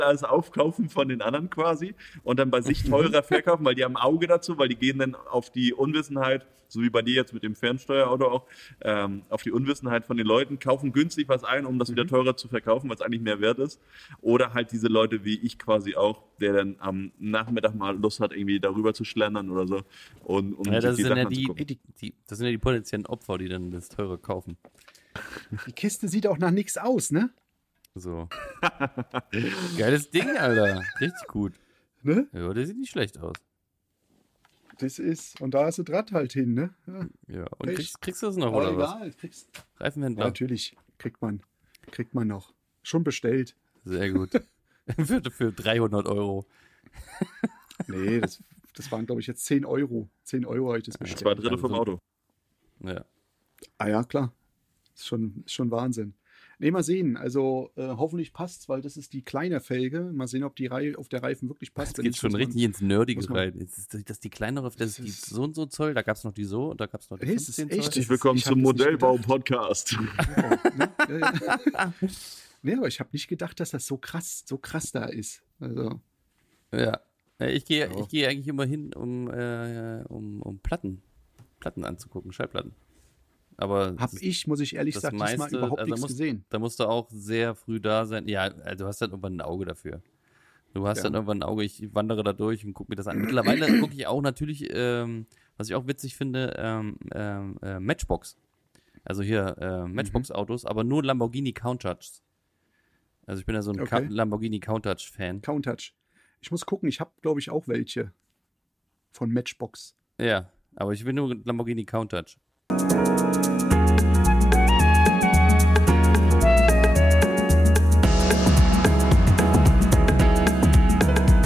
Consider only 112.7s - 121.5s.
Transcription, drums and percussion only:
112.79 shaker
112.90 shaker
113.05 shaker
113.18 shaker
113.33 shaker
113.43 shaker
113.59 shaker
113.71 low conga, shaker
113.87 shaker
113.98 cross-stick, high conga, shaker
114.14 shaker
114.25 low conga, shaker
114.41 high conga, shaker
114.52 cross-stick, shaker
114.68 shaker
114.79 low conga, shaker
114.95 shaker
115.06 cross-stick, high conga, shaker
115.21 high conga, shaker
115.33 low conga, shaker
115.49 high conga, shaker
115.60 shaker
115.76 cross-stick, shaker
115.87 low conga, shaker
116.04 shaker
116.14 cross-stick, high conga, shaker
116.31 shaker
116.41 low conga, shaker
116.57 high conga, shaker
116.68 cross-stick, shaker
116.84 cross-stick, shaker
116.96 low conga, shaker
117.11 shaker
117.22 cross-stick, high conga, shaker
117.37 high conga, shaker
117.49 low conga, shaker
117.65 high conga, shaker
117.76 cross-stick, shaker
117.92 high conga, shaker
118.03 kick, low conga, shaker
118.20 shaker
118.30 cross-stick, high conga, shaker
118.47 shaker
118.57 kick, low conga, shaker
118.73 high conga, shaker
118.85 cross-stick, shaker
119.00 shaker
119.11 kick, low conga, shaker
119.27 mid tom, shaker
119.38 cross-stick, high conga, shaker
119.54 high conga, shaker
119.65 kick, low conga, shaker
119.81 high conga, shaker
119.92 kick, shaker
120.08 cross-stick, high conga, shaker
120.20 kick, low conga, shaker
120.36 shaker
120.47 cross-stick, high conga, shaker
120.63 shaker
120.73 kick, low conga, shaker
120.89 high conga, shaker
121.01 cross-stick, shaker
121.16 cross-stick, shaker
121.28 kick, low conga, shaker

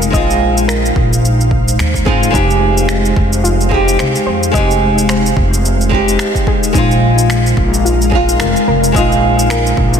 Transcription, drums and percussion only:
0.02 cabasa
0.13 kick, cabasa
0.30 cabasa
0.58 cabasa
0.69 finger snap, cabasa
0.85 cabasa
0.96 kick
1.13 cabasa
1.25 cabasa
1.41 cabasa
1.51 kick
1.68 cabasa
1.79 finger snap, cabasa
1.94 kick, cabasa
2.06 kick
2.23 cabasa
2.34 kick, cabasa
2.51 cabasa
2.78 cabasa
2.89 finger snap, cabasa
3.05 cabasa
3.16 kick
3.33 cabasa
3.45 cabasa
3.61 cabasa
3.72 kick
3.88 cabasa
3.99 finger snap, cabasa
4.15 cabasa
4.43 cabasa
4.54 kick, cabasa
4.71 cabasa
4.98 cabasa
5.09 finger snap, cabasa
5.26 cabasa
5.37 kick
5.54 cabasa
5.65 cabasa
5.81 cabasa
5.92 kick
6.08 cabasa
6.19 finger snap, cabasa
6.35 kick, cabasa
6.47 kick
6.63 cabasa
6.74 kick, cabasa
6.91 cabasa
7.18 cabasa
7.30 finger snap, cabasa
7.46 cabasa
7.57 kick
7.74 cabasa
7.86 cabasa
8.02 cabasa
8.12 kick
8.29 cabasa
8.40 finger snap, cabasa
8.56 cabasa
8.84 cabasa
8.95 kick, cabasa
9.12 cabasa
9.39 cabasa
9.50 finger snap, cabasa
9.67 cabasa
9.77 kick
9.94 cabasa

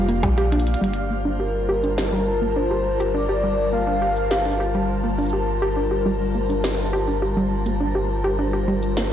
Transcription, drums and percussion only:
0.09 closed hi-hat
0.23 kick, closed hi-hat, percussion blips
0.38 closed hi-hat
0.52 closed hi-hat
0.60 closed hi-hat
0.67 closed hi-hat
0.74 closed hi-hat
0.84 closed hi-hat
0.94 closed hi-hat
1.83 shaker
1.98 snare
3.00 shaker
4.16 shaker
4.31 snare
5.18 shaker
5.22 shaker
5.26 shaker
5.29 shaker
6.49 shaker
6.64 snare
7.66 shaker
8.82 shaker
8.97 snare

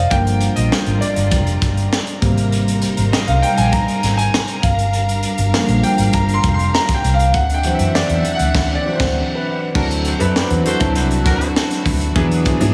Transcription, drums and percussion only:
0.11 kick, closed hi-hat
0.27 closed hi-hat
0.41 closed hi-hat
0.56 closed hi-hat
0.72 snare
0.86 closed hi-hat
1.02 closed hi-hat
1.16 closed hi-hat
1.31 kick, closed hi-hat
1.47 closed hi-hat
1.62 kick, snare, closed hi-hat
1.77 closed hi-hat
1.93 snare
2.07 closed hi-hat
2.22 kick, closed hi-hat
2.38 closed hi-hat
2.52 closed hi-hat
2.68 closed hi-hat
2.82 closed hi-hat
2.97 closed hi-hat
3.13 snare
3.28 closed hi-hat
3.43 closed hi-hat
3.58 closed hi-hat
3.73 kick, closed hi-hat
3.88 closed hi-hat
4.03 snare, closed hi-hat
4.19 closed hi-hat
4.34 snare
4.48 closed hi-hat
4.63 kick, closed hi-hat
4.79 closed hi-hat
4.93 closed hi-hat
5.09 closed hi-hat
5.23 closed hi-hat
5.38 closed hi-hat
5.54 snare
5.68 closed hi-hat
5.84 closed hi-hat
5.98 closed hi-hat
6.13 kick, closed hi-hat
6.29 closed hi-hat
6.44 kick, closed hi-hat
6.59 closed hi-hat
6.75 snare
6.89 kick, snare, closed hi-hat
7.04 closed hi-hat
7.19 closed hi-hat
7.34 kick, closed hi-hat
7.50 closed hi-hat
7.63 closed hi-hat
7.79 closed hi-hat
7.95 snare
8.10 closed hi-hat
8.25 closed hi-hat
8.39 closed hi-hat
8.54 kick, snare, crash
9.00 kick, snare, crash
9.75 kick, crash
9.91 closed hi-hat
10.05 closed hi-hat
10.20 closed hi-hat
10.36 snare
10.50 closed hi-hat
10.66 closed hi-hat
10.80 kick, closed hi-hat
10.95 closed hi-hat
11.11 closed hi-hat
11.26 kick, snare, closed hi-hat
11.41 closed hi-hat
11.56 snare
11.71 snare, closed hi-hat
11.86 kick, open hi-hat
12.01 closed hi-hat
12.16 kick, closed hi-hat
12.31 closed hi-hat
12.45 kick, closed hi-hat
12.61 closed hi-hat

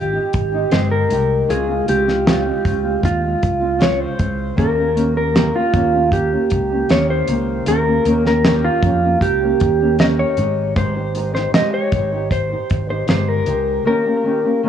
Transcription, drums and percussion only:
0.33 kick, closed hi-hat
0.72 snare, closed hi-hat
1.10 closed hi-hat
1.50 closed hi-hat
1.88 closed hi-hat
2.08 snare
2.27 snare, closed hi-hat
2.65 kick, closed hi-hat
3.03 kick, closed hi-hat
3.43 kick, closed hi-hat
3.81 snare, closed hi-hat
4.19 kick, closed hi-hat
4.58 kick, closed hi-hat
4.97 closed hi-hat
5.36 snare, closed hi-hat
5.74 kick, closed hi-hat
6.12 kick, closed hi-hat
6.50 kick, closed hi-hat
6.89 snare, closed hi-hat
7.28 closed hi-hat
7.66 closed hi-hat
8.05 closed hi-hat
8.25 snare
8.45 snare, closed hi-hat
8.83 kick, closed hi-hat
9.21 kick, closed hi-hat
9.60 kick, closed hi-hat
9.99 snare, closed hi-hat
10.37 closed hi-hat
10.76 kick, closed hi-hat
11.15 closed hi-hat
11.35 snare
11.54 snare, closed hi-hat
11.92 kick, closed hi-hat
12.31 kick, closed hi-hat
12.70 kick, closed hi-hat
13.08 snare, closed hi-hat
13.46 closed hi-hat

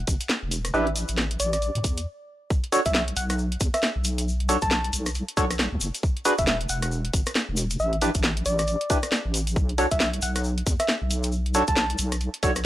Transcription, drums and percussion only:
0.07 kick, open hi-hat, shaker
0.21 closed hi-hat, shaker
0.29 snare, shaker
0.51 open hi-hat, shaker
0.65 cross-stick, closed hi-hat, shaker
0.74 shaker
0.87 closed hi-hat
0.96 open hi-hat, shaker
1.08 closed hi-hat, shaker
1.18 snare, shaker
1.31 closed hi-hat
1.40 open hi-hat, shaker
1.53 cross-stick, closed hi-hat, shaker
1.62 open hi-hat, shaker
1.75 closed hi-hat
1.84 kick, open hi-hat, shaker
1.97 closed hi-hat, shaker
2.50 kick, shaker
2.64 closed hi-hat
2.72 open hi-hat, shaker
2.85 kick, closed hi-hat, shaker
2.94 snare, shaker
3.08 closed hi-hat
3.16 open hi-hat, shaker
3.30 cross-stick, closed hi-hat, shaker
3.38 shaker
3.52 closed hi-hat
3.60 kick, open hi-hat, shaker
3.74 cross-stick, closed hi-hat, shaker
3.82 snare, shaker
4.04 open hi-hat, shaker
4.18 closed hi-hat, shaker
4.28 shaker
4.40 closed hi-hat
4.49 open hi-hat, shaker
4.62 kick, closed hi-hat, shaker
4.71 snare, shaker
4.84 closed hi-hat
4.93 open hi-hat, shaker
5.06 cross-stick, closed hi-hat, shaker
5.15 open hi-hat, shaker
5.28 closed hi-hat
5.37 kick, open hi-hat, shaker
5.51 cross-stick, closed hi-hat, shaker
5.59 snare, shaker
5.81 open hi-hat, shaker
5.95 closed hi-hat, shaker
6.03 kick, shaker
6.17 closed hi-hat
6.25 open hi-hat, shaker
6.38 kick, closed hi-hat, shaker
6.47 snare, shaker
6.61 closed hi-hat
6.69 open hi-hat, shaker
6.82 cross-stick, closed hi-hat, shaker
6.91 shaker
7.05 closed hi-hat
7.13 kick, open hi-hat, shaker
7.26 cross-stick, closed hi-hat, shaker
7.35 snare, shaker
7.57 open hi-hat, shaker
7.70 closed hi-hat, shaker
7.79 shaker
7.93 closed hi-hat
8.01 open hi-hat, shaker
8.15 kick, closed hi-hat, shaker
8.23 snare, shaker
8.37 closed hi-hat
8.45 open hi-hat, shaker
8.59 cross-stick, closed hi-hat, shaker
8.67 open hi-hat, shaker
8.81 closed hi-hat
8.90 kick, open hi-hat, shaker
9.03 cross-stick, closed hi-hat, shaker
9.12 snare, shaker
9.34 open hi-hat, shaker
9.47 closed hi-hat, shaker
9.56 kick, shaker
9.69 closed hi-hat
9.78 open hi-hat, shaker
9.91 kick, closed hi-hat, shaker
10.00 snare, shaker
10.13 closed hi-hat
10.22 open hi-hat, shaker
10.36 cross-stick, closed hi-hat, shaker
10.44 shaker
10.58 closed hi-hat
10.67 kick, open hi-hat, shaker
10.79 cross-stick, closed hi-hat, shaker
10.88 snare, shaker
11.10 open hi-hat, shaker
11.23 closed hi-hat, shaker
11.32 shaker
11.46 closed hi-hat
11.54 open hi-hat, shaker
11.67 kick, closed hi-hat, shaker
11.76 snare, shaker
11.90 closed hi-hat
11.98 open hi-hat, shaker
12.12 cross-stick, closed hi-hat, shaker
12.21 open hi-hat, shaker
12.34 closed hi-hat
12.43 kick, open hi-hat, shaker
12.56 cross-stick, closed hi-hat, shaker

